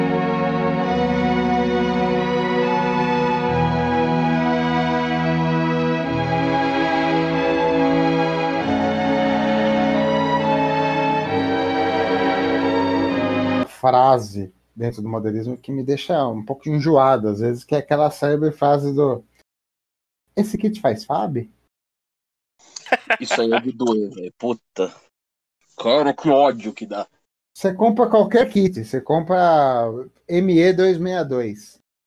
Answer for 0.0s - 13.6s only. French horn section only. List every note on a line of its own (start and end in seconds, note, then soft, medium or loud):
0.00 3.50 F#3 soft
0.00 0.87 A#3 soft
0.85 5.92 B3 soft
3.50 5.92 E3 soft
6.09 8.59 E3 medium
6.09 11.23 C#4 medium
8.62 11.22 D#3 soft
11.25 13.05 E3 soft
11.25 13.04 C#4 soft
13.10 13.63 F#3 soft
13.10 13.63 C4 soft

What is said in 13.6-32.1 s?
frase dentro do modelismo que me deixa um pouco enjoado, às vezes, que é aquela célebre frase do Esse kit faz FAB? Isso aí é de doer, velho. Puta. Cara, que ódio que dá. Você compra qualquer kit, você compra ME262.